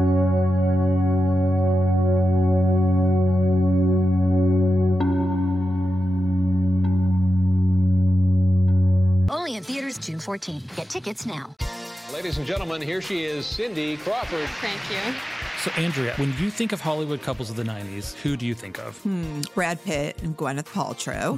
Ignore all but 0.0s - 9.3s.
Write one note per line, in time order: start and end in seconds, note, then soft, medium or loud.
0.00 4.99 F#2 medium
0.00 4.99 F#3 medium
0.00 4.97 C#4 medium
0.00 4.98 F#4 medium
0.00 4.97 C#5 medium
4.98 9.29 F#2 medium
4.98 9.29 F#3 medium
4.98 9.29 C#4 medium
5.37 9.29 F#4 medium
5.97 9.29 C#5 medium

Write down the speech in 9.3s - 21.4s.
Only in theaters June 14. Get tickets now. Ladies and gentlemen, here she is, Cindy Crawford. Thank you. So, Andrea, when you think of Hollywood couples of the 90s, who do you think of? Hmm, Brad Pitt and Gwyneth Paltrow.